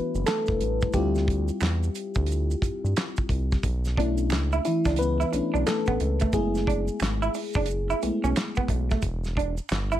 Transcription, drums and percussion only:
0.15 maracas
0.27 finger snap, snare, clap, closed hi-hat, maracas
0.46 kick, maracas
0.61 closed hi-hat
0.81 kick, maracas
0.93 kick, closed hi-hat, maracas
1.15 snare, maracas
1.28 kick, closed hi-hat
1.48 maracas
1.61 finger snap, snare, clap, closed hi-hat, maracas
1.83 maracas
1.95 closed hi-hat, maracas
2.15 kick, maracas
2.26 closed hi-hat
2.32 maracas
2.51 maracas
2.62 kick, closed hi-hat, maracas
2.85 maracas
2.97 finger snap, snare, clap, closed hi-hat, maracas
3.16 kick, maracas
3.29 kick, closed hi-hat
3.52 kick, snare, maracas
3.63 kick, closed hi-hat, maracas
3.85 snare, maracas
3.97 kick, closed hi-hat
4.18 maracas
4.30 finger snap, snare, clap, closed hi-hat, maracas
4.52 maracas
4.65 closed hi-hat, maracas
4.85 kick, snare, closed hi-hat, maracas
4.96 closed hi-hat
5.02 maracas
5.21 maracas
5.33 closed hi-hat, maracas
5.55 maracas
5.67 finger snap, snare, clap, closed hi-hat, maracas
5.86 kick, maracas
6.00 closed hi-hat
6.20 kick, closed hi-hat, maracas
6.33 kick, closed hi-hat, maracas
6.55 snare, maracas
6.67 kick, closed hi-hat
6.88 maracas
7.00 finger snap, snare, clap, closed hi-hat, maracas
7.22 maracas
7.34 open hi-hat, maracas
7.53 kick, maracas
7.66 closed hi-hat
7.70 maracas
7.90 maracas
8.02 closed hi-hat, maracas
8.24 maracas
8.36 finger snap, snare, clap, closed hi-hat, maracas
8.55 kick, maracas
8.68 kick, closed hi-hat
8.91 kick, snare, maracas
9.02 kick, closed hi-hat, maracas
9.24 snare, maracas
9.37 kick, closed hi-hat
9.57 maracas
9.69 finger snap, snare, clap, closed hi-hat, maracas
9.92 maracas

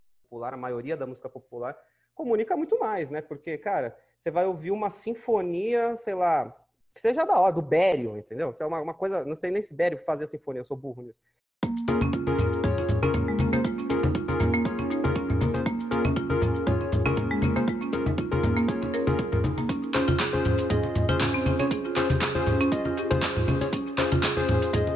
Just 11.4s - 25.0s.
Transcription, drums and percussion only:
11.63 kick, shaker
11.77 shaker
11.88 muted conga, shaker
12.01 high conga, shaker
12.13 kick, shaker
12.27 high conga, shaker
12.38 muted conga, low conga, shaker
12.52 shaker
12.64 kick, low conga, shaker
12.78 muted conga
12.89 low conga, shaker
13.03 high conga, shaker
13.14 kick, muted conga, high conga, low conga, shaker
13.39 high conga, shaker
13.53 muted conga, shaker
13.65 kick, shaker
13.79 shaker
13.90 muted conga, shaker
14.03 high conga, shaker
14.15 kick, shaker
14.28 high conga, shaker
14.40 muted conga, low conga, shaker
14.54 shaker
14.65 kick, shaker
14.79 muted conga
14.91 shaker
15.04 high conga, shaker
15.16 kick, muted conga, shaker
15.30 low conga
15.41 high conga, shaker
15.54 muted conga, shaker
15.66 kick, shaker
15.80 shaker
15.92 muted conga, shaker
16.05 high conga, shaker
16.16 kick, shaker
16.30 high conga, shaker
16.42 muted conga, low conga, shaker
16.56 shaker
16.67 kick, low conga, shaker
16.81 muted conga
16.92 low conga, shaker
17.06 high conga, shaker
17.17 kick, muted conga, high conga, low conga, shaker
17.42 high conga, shaker
17.56 muted conga, shaker
17.68 kick, shaker
17.82 shaker
17.93 kick, muted conga, shaker
18.06 high conga, shaker
18.18 kick, shaker
18.32 high conga, shaker
18.43 muted conga, low conga, shaker
18.57 shaker
18.68 kick, shaker
18.83 muted conga
18.94 shaker
19.07 high conga, shaker
19.19 kick, muted conga, shaker
19.33 low conga
19.44 high conga, shaker
19.58 muted conga, shaker
19.69 kick, closed hi-hat, shaker
19.83 shaker
19.94 clap, closed hi-hat, muted conga, shaker
20.08 closed hi-hat, high conga, shaker
20.20 kick, clap, closed hi-hat, shaker
20.34 high conga, shaker
20.45 closed hi-hat, muted conga, low conga, shaker
20.59 closed hi-hat, shaker
20.70 kick, closed hi-hat, low conga, shaker
20.83 muted conga
20.95 closed hi-hat, low conga, shaker
21.09 closed hi-hat, high conga, shaker
21.19 kick, clap, closed hi-hat, muted conga, high conga, low conga, shaker
21.46 high conga, shaker
21.60 closed hi-hat, muted conga, shaker
21.71 kick, closed hi-hat, shaker
21.85 shaker
21.96 clap, closed hi-hat, muted conga, shaker
22.10 closed hi-hat, high conga, shaker
22.21 kick, clap, closed hi-hat, shaker
22.35 high conga, shaker
22.46 closed hi-hat, muted conga, low conga, shaker
22.61 closed hi-hat, shaker
22.72 kick, closed hi-hat, shaker
22.85 muted conga
22.97 closed hi-hat, shaker
23.11 closed hi-hat, high conga, shaker
23.22 kick, clap, closed hi-hat, muted conga, shaker
23.36 low conga
23.48 high conga, shaker
23.61 closed hi-hat, muted conga, shaker
23.73 kick, closed hi-hat, shaker
23.87 shaker
23.98 clap, closed hi-hat, muted conga, shaker
24.12 closed hi-hat, high conga, shaker
24.23 kick, clap, closed hi-hat, shaker
24.37 high conga, shaker
24.49 closed hi-hat, muted conga, low conga, shaker
24.62 closed hi-hat, shaker
24.73 kick, closed hi-hat, low conga, shaker
24.87 muted conga

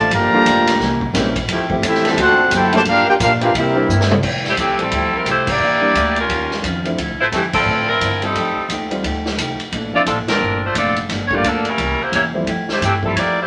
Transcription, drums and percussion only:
0.11 kick, ride
0.46 kick, hi-hat pedal, ride
0.67 snare, ride
0.80 kick, snare
1.01 kick
1.14 kick, snare, hi-hat pedal, ride
1.36 kick, ride
1.48 kick, ride
1.70 kick
1.83 kick, hi-hat pedal, ride
1.94 snare
2.05 snare, ride
2.17 kick, ride
2.51 kick, hi-hat pedal, ride
2.72 ride
2.85 kick, ride
3.20 kick, hi-hat pedal, ride
3.41 ride
3.54 kick, ride
3.90 hi-hat pedal
4.01 snare
4.11 mid tom
4.23 kick, crash
4.44 snare
4.57 kick, hi-hat pedal, ride
4.79 ride
4.91 kick, ride
5.26 kick, hi-hat pedal, ride
5.47 kick, crash
5.95 kick, hi-hat pedal, ride
6.16 ride
6.29 kick, ride
6.51 snare
6.63 kick, hi-hat pedal, ride
6.85 ride
6.98 kick, ride
7.32 kick, snare, hi-hat pedal, ride
7.53 kick, crash
8.01 kick, hi-hat pedal, ride
8.22 ride
8.35 kick, ride
8.69 kick, hi-hat pedal, ride
8.91 ride
9.04 kick, ride
9.26 snare
9.38 kick, hi-hat pedal, ride
9.60 ride
9.72 kick, ride
10.06 kick, hi-hat pedal, ride
10.28 snare, ride
10.75 kick, hi-hat pedal, ride
10.96 ride
11.09 kick, snare, ride
11.31 kick
11.44 kick, hi-hat pedal, ride
11.65 ride
11.78 kick, ride
12.12 kick, hi-hat pedal, ride
12.47 kick, ride
12.69 snare
12.81 kick, hi-hat pedal, ride
13.03 kick
13.16 kick, ride

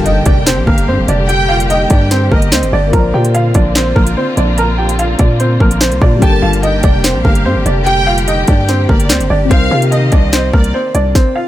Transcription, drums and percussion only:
0.06 closed hi-hat
0.26 kick, closed hi-hat
0.47 snare, clap, closed hi-hat
0.67 kick
0.78 closed hi-hat
1.08 closed hi-hat
1.29 closed hi-hat
1.60 closed hi-hat
1.70 closed hi-hat
1.90 kick, closed hi-hat
2.11 snare, closed hi-hat
2.32 kick
2.42 closed hi-hat
2.52 snare, clap, closed hi-hat
2.63 closed hi-hat
2.93 kick, closed hi-hat
3.25 closed hi-hat
3.35 closed hi-hat
3.54 kick, closed hi-hat
3.75 snare, clap, closed hi-hat
3.96 kick
4.07 closed hi-hat
4.37 closed hi-hat
4.58 closed hi-hat
4.89 closed hi-hat
4.99 closed hi-hat
5.19 kick, closed hi-hat
5.40 closed hi-hat
5.60 kick
5.71 closed hi-hat
5.81 snare, clap, closed hi-hat
5.92 closed hi-hat
6.02 kick
6.22 kick, closed hi-hat
6.53 closed hi-hat
6.63 closed hi-hat
6.83 kick, closed hi-hat
7.04 snare, clap, closed hi-hat
7.25 kick
7.35 closed hi-hat
7.66 closed hi-hat
7.86 closed hi-hat
8.18 closed hi-hat
8.28 closed hi-hat
8.48 kick, closed hi-hat
8.69 snare, closed hi-hat
8.89 kick
9.00 closed hi-hat
9.10 snare, clap, closed hi-hat
9.20 closed hi-hat
9.51 kick, closed hi-hat
9.82 closed hi-hat
9.92 closed hi-hat
10.12 kick, closed hi-hat
10.33 snare, clap, closed hi-hat
10.53 kick
10.64 closed hi-hat
10.95 closed hi-hat
11.15 kick, snare

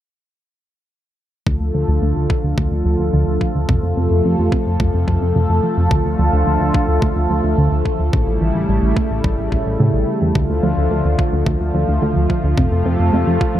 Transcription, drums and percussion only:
1.47 kick
2.30 kick
2.58 kick
3.41 kick
3.69 kick
4.52 kick
4.80 kick
5.08 kick
5.91 kick
6.74 kick
7.02 kick
7.85 kick
8.13 kick
8.97 kick
9.24 kick
9.52 kick
10.35 kick
11.19 kick
11.46 kick
12.30 kick
12.58 kick
13.41 kick

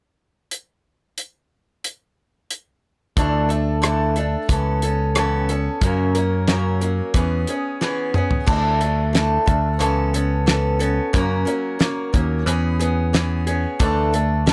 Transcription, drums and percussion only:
0.51 closed hi-hat
1.18 closed hi-hat
1.84 closed hi-hat
2.51 closed hi-hat
3.17 kick, closed hi-hat
3.50 closed hi-hat
3.83 cross-stick, closed hi-hat
4.16 closed hi-hat
4.49 kick, closed hi-hat
4.82 closed hi-hat
5.15 cross-stick, closed hi-hat
5.49 closed hi-hat
5.81 kick, closed hi-hat
6.15 closed hi-hat
6.48 snare, closed hi-hat
6.82 closed hi-hat
7.14 kick, closed hi-hat
7.47 closed hi-hat
7.81 snare
8.14 mid tom
8.31 floor tom
8.48 kick, crash
8.81 closed hi-hat
9.15 snare, closed hi-hat
9.47 kick, closed hi-hat
9.80 closed hi-hat
10.14 closed hi-hat
10.47 snare, closed hi-hat
10.80 closed hi-hat
11.14 kick, closed hi-hat
11.47 closed hi-hat
11.80 snare, closed hi-hat
12.14 kick, closed hi-hat
12.47 closed hi-hat
12.81 closed hi-hat
13.14 snare, closed hi-hat
13.47 closed hi-hat
13.80 kick, closed hi-hat
14.14 closed hi-hat
14.47 snare, closed hi-hat

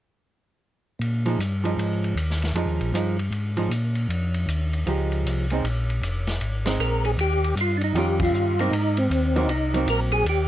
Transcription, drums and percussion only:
1.01 ride
1.26 ride
1.40 hi-hat pedal, ride
1.65 ride
1.79 ride
2.04 ride
2.17 hi-hat pedal, ride
2.30 snare
2.42 snare, ride
2.55 ride
2.81 ride
2.95 hi-hat pedal, ride
3.19 ride
3.32 ride
3.57 ride
3.71 hi-hat pedal, ride
3.95 ride
4.10 ride
4.34 ride
4.48 hi-hat pedal, ride
4.73 ride
4.87 ride
5.12 ride
5.27 hi-hat pedal, ride
5.50 ride
5.65 ride
5.90 ride
6.03 hi-hat pedal, ride
6.27 snare, ride
6.41 ride
6.66 snare, ride
6.80 hi-hat pedal, ride
7.05 ride
7.19 ride
7.44 ride
7.57 hi-hat pedal, ride
7.81 ride
7.95 ride
8.20 kick, ride
8.34 hi-hat pedal
8.59 ride
8.73 ride
8.97 ride
9.11 hi-hat pedal, ride
9.36 ride
9.49 ride
9.74 ride
9.87 hi-hat pedal, ride
10.11 ride
10.26 ride

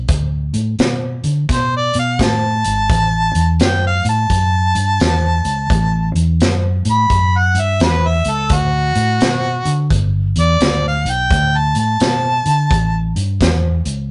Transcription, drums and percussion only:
0.08 kick, closed hi-hat
0.54 closed hi-hat
0.79 snare, closed hi-hat
1.24 closed hi-hat
1.49 kick, snare, closed hi-hat
1.94 closed hi-hat
2.19 kick, snare, closed hi-hat
2.64 closed hi-hat
2.90 kick, closed hi-hat
3.35 closed hi-hat
3.60 snare, closed hi-hat
4.05 closed hi-hat
4.30 kick, closed hi-hat
4.75 closed hi-hat
5.00 snare, closed hi-hat
5.45 closed hi-hat
5.70 kick, closed hi-hat
6.16 closed hi-hat
6.40 snare, closed hi-hat
6.85 closed hi-hat
7.10 kick, closed hi-hat
7.55 closed hi-hat
7.80 snare, closed hi-hat
8.25 closed hi-hat
8.50 kick, closed hi-hat
8.95 closed hi-hat
9.21 snare, closed hi-hat
9.65 closed hi-hat
9.90 kick, closed hi-hat
10.36 closed hi-hat
10.61 snare, closed hi-hat
11.06 closed hi-hat
11.31 kick, closed hi-hat
11.75 closed hi-hat
12.00 snare, closed hi-hat
12.46 closed hi-hat
12.71 kick, closed hi-hat
13.16 closed hi-hat
13.41 kick, snare, closed hi-hat
13.85 closed hi-hat

